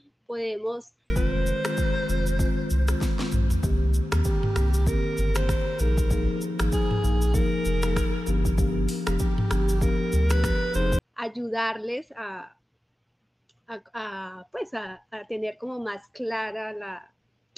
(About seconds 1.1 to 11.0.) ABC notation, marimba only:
X:1
M:4/4
L:1/16
Q:"Swing 16ths" 1/4=97
K:Cm
V:1 name="Marimba"
[E,A,CF]3 [E,A,CF] z2 [E,A,CF] z [E,A,CF]3 [E,A,CF] z [E,A,CF] z2 | [E,B,CG] z2 [E,B,CG]3 [E,B,CG]2 [E,B,CG]3 [E,B,CG] z2 [F,B,EA] z | [F,B,EA] z2 [F,B,EA] z2 [F,B,EA] z [F,B,EA] z2 [F,B,EA] z2 [F,=B,DG] z | [F,=B,DG] z2 [F,B,DG]3 [F,B,DG]2 [F,B,DG]3 [F,B,DG] z2 [F,CEA] z |]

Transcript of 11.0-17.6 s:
ayudarles a, a, pues a, tener como más clara la,